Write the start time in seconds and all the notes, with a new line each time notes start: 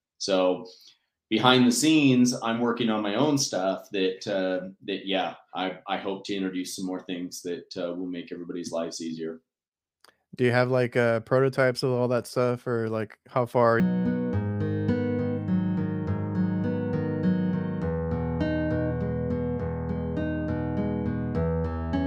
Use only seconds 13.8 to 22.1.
Already playing: B2 F#3 B3 D#4
14.05 B3
14.33 G#2
14.60 D#3
14.88 B3
15.19 D#3
15.48 F#3
15.77 D#3
16.07 G#2
16.35 F#3
16.64 B3
16.93 D#3
17.23 F#3
17.53 D#3
17.81 E2
18.11 B2
18.40 D#4
18.70 B2
19.01 G#3
19.30 B2
19.59 E2
19.89 G#3
20.17 D#4
20.48 B2
20.77 G#3
21.06 B2
21.35 E2
21.64 E3
21.93 C#4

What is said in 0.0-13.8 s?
So behind the scenes, I'm working on my own stuff that, uh, that, yeah, I, I hope to introduce some more things that uh, will make everybody's lives easier. Do you have like uh, prototypes of all that stuff, or like how far are